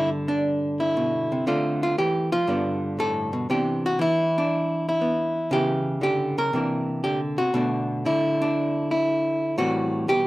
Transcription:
0.00 1.46 G2 medium
0.00 1.46 D3 medium
0.00 1.47 B3 soft
0.00 0.28 D4 soft
0.28 1.30 D4 medium
0.80 1.47 E4 medium
0.97 1.31 B2 medium
1.32 1.47 C3 medium
1.47 1.98 D3 medium
1.47 2.47 A3 soft
1.47 2.47 C4 soft
1.47 1.82 F4 medium
1.83 1.98 F4 medium
1.98 2.33 E3 medium
1.98 2.32 G4 medium
2.32 2.48 F3 medium
2.32 2.99 F4 medium
2.47 3.47 G2 medium
2.47 3.49 D3 soft
2.47 3.50 B3 soft
2.47 3.48 D4 soft
2.99 3.33 A2 medium
2.99 3.50 A4 loud
3.33 3.49 B2 medium
3.50 4.00 C3 medium
3.50 3.99 E3 soft
3.50 5.00 B3 soft
3.50 4.36 D4 soft
3.50 3.84 G4 medium
3.86 4.01 F#4 loud
3.99 5.49 E3 medium
3.99 4.86 E4 medium
4.38 5.37 D4 medium
4.89 5.52 E4 medium
5.01 5.50 B3 soft
5.51 6.37 C#3 medium
5.51 6.01 E3 soft
5.51 6.51 B3 soft
5.51 6.52 E4 soft
5.51 6.02 G4 medium
6.01 6.36 D3 medium
6.01 6.37 G4 loud
6.38 6.53 C#3 medium
6.38 7.03 A#4 medium
6.53 7.38 C3 medium
6.53 7.04 E3 soft
6.53 7.53 A#3 soft
6.53 7.53 D4 soft
7.04 7.39 D3 medium
7.04 7.20 G4 medium
7.38 7.53 C3 medium
7.38 8.05 F#4 medium
7.54 8.05 B2 medium
7.54 8.05 D3 soft
7.54 9.55 A3 medium
7.54 8.40 D4 soft
8.05 9.57 D3 medium
8.05 8.90 E4 medium
8.42 9.42 D4 medium
8.91 9.57 E4 medium
9.58 10.08 A2 medium
9.58 10.26 E3 soft
9.58 10.26 G3 soft
9.58 10.26 C4 soft
9.58 10.08 F#4 medium
10.08 10.26 B2 medium
10.08 10.25 G4 loud

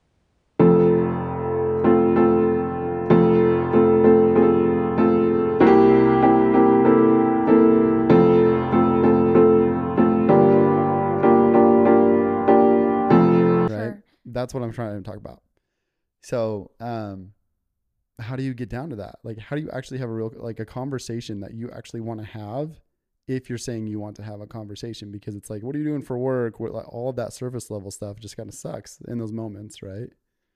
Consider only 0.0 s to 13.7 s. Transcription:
0.59 3.06 F1 soft
0.59 3.06 F2 medium
0.59 1.74 A3 medium
0.59 1.74 C4 soft
0.59 1.74 F4 medium
0.59 1.74 A4 medium
1.84 2.13 A3 medium
1.84 2.13 C4 medium
1.84 2.13 F4 medium
1.84 2.13 A4 medium
2.16 3.02 A3 medium
2.16 3.02 C4 medium
2.16 3.02 F4 medium
2.16 3.02 A4 medium
3.10 5.56 F1 medium
3.10 5.56 F2 soft
3.10 3.67 A3 medium
3.10 3.67 C4 medium
3.10 3.67 F4 medium
3.10 3.67 A4 medium
3.73 4.01 A3 medium
3.73 4.01 C4 medium
3.73 4.01 F4 medium
3.73 4.01 A4 medium
4.04 4.32 A3 medium
4.04 4.32 C4 medium
4.04 4.32 F4 medium
4.04 4.32 A4 medium
4.35 4.92 A3 medium
4.35 4.92 C4 medium
4.35 4.92 F4 medium
4.35 4.42 G#4 medium
4.42 4.96 A4 medium
4.98 5.55 A3 medium
4.98 5.55 C4 medium
4.98 5.55 F4 medium
4.98 5.55 A4 medium
5.60 8.06 C2 medium
5.60 8.06 C3 soft
5.60 6.17 A#3 medium
5.60 6.17 C4 medium
5.60 6.17 E4 medium
5.60 5.67 F#4 medium
5.67 6.21 G4 medium
6.22 6.51 A#3 medium
6.22 6.51 C4 medium
6.22 6.51 E4 medium
6.22 6.51 G4 medium
6.54 6.82 A#3 medium
6.54 6.82 C4 soft
6.54 6.83 E4 medium
6.54 6.82 G4 medium
6.85 7.42 A#3 medium
6.85 7.42 C4 medium
6.85 7.42 E4 medium
6.85 7.42 A4 medium
7.47 8.05 A#3 medium
7.47 8.05 C4 medium
7.47 8.05 E4 medium
7.47 8.05 A4 medium
8.10 10.25 F1 medium
8.10 10.25 F2 medium
8.10 8.67 A3 medium
8.10 8.67 C4 medium
8.10 8.67 F4 medium
8.10 8.67 A4 medium
8.72 9.01 A3 medium
8.72 9.01 C4 medium
8.72 9.01 F4 medium
8.72 9.01 A4 medium
9.03 9.32 A3 medium
9.03 9.32 C4 medium
9.03 9.32 F4 soft
9.03 9.32 A4 medium
9.35 9.92 A3 medium
9.35 9.92 C4 medium
9.35 9.92 F4 medium
9.35 9.92 A4 medium
9.97 10.29 A3 medium
9.97 10.29 C4 medium
9.97 10.27 F4 medium
9.97 10.29 A4 medium
10.28 12.75 G1 medium
10.28 12.75 G2 medium
10.28 11.15 A#3 medium
10.28 11.15 D4 medium
10.28 11.15 F4 medium
10.28 11.15 G4 medium
11.23 11.51 A#3 medium
11.23 11.51 D4 medium
11.23 11.51 F4 medium
11.23 11.51 G4 medium
11.54 11.83 A#3 medium
11.54 11.83 D4 soft
11.54 11.83 F4 medium
11.54 11.83 G4 medium
11.85 12.43 A#3 medium
11.85 12.43 D4 medium
11.85 12.43 F4 medium
11.85 12.42 G4 medium
12.48 13.05 A#3 medium
12.48 13.05 D4 medium
12.48 13.05 F4 medium
12.48 13.05 G4 medium
13.10 13.68 F1 medium
13.10 13.68 F2 medium
13.10 13.68 A3 medium
13.10 13.67 C4 medium
13.10 13.68 F4 medium
13.10 13.68 A4 medium

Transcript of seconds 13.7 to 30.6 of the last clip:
sure. That's what I'm trying to talk about. So, um, how do you get down to that? Like, how do you actually have a real, like, a conversation that you actually want to have? If you're saying you want to have a conversation, because it's like, what are you doing for work? What, like, all of that surface level stuff just kind of sucks in those moments, right?